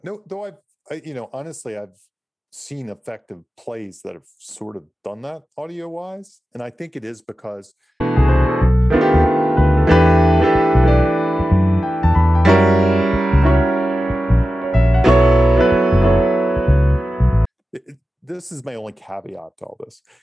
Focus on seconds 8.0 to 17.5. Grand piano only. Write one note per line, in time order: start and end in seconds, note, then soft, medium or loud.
8.00 8.12 B2 loud
8.00 8.13 E3 medium
8.00 8.13 A3 loud
8.00 8.14 D4 loud
8.00 8.14 F#4 loud
8.16 8.27 G#4 medium
8.28 8.47 C5 medium
8.49 8.79 A4 medium
8.90 9.73 D#3 medium
8.90 9.74 A3 medium
8.90 9.74 B3 medium
8.90 9.75 D4 medium
8.94 9.01 F4 medium
9.01 9.23 G4 loud
9.24 9.55 G4 medium
9.57 9.76 B4 medium
9.77 10.07 A4 medium
9.87 10.29 E3 loud
9.87 10.29 A3 loud
9.87 10.30 D4 loud
9.87 10.31 G4 loud
9.91 10.31 B4 loud
10.40 10.78 E3 medium
10.40 10.78 A3 medium
10.40 10.79 D4 medium
10.40 10.79 G4 medium
10.44 10.80 A4 loud
10.83 11.91 E3 medium
10.83 11.92 A3 medium
10.83 11.92 D4 medium
10.83 11.93 G4 medium
10.87 11.93 D5 medium
11.83 12.01 G5 medium
12.03 12.14 A5 medium
12.15 12.34 B5 medium
12.35 12.65 G5 medium
12.45 13.28 G3 loud
12.45 13.28 C#4 loud
12.45 13.29 E4 loud
12.45 13.30 F#4 loud
12.49 13.30 A#4 loud
13.42 13.98 G3 medium
13.42 13.99 C#4 medium
13.42 13.99 E4 medium
13.42 14.00 F#4 medium
13.46 14.00 C#5 medium
14.62 14.72 C#5 medium
14.74 14.92 E5 medium
14.94 15.24 F#5 medium
15.04 15.45 F#3 loud
15.04 15.46 B3 loud
15.04 15.46 E4 loud
15.04 15.47 A4 loud
15.04 15.47 C#5 loud
15.56 15.94 F#3 medium
15.56 15.95 B3 medium
15.56 15.95 E4 medium
15.56 15.96 A4 medium
15.61 15.96 B4 medium
16.01 17.08 F#3 medium
16.01 17.09 B3 medium
16.01 17.09 E4 medium
16.01 17.10 A4 medium
16.05 17.10 C#5 medium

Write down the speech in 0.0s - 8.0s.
No, though I've, I, you know, honestly, I've seen effective plays that have sort of done that audio wise, and I think it is because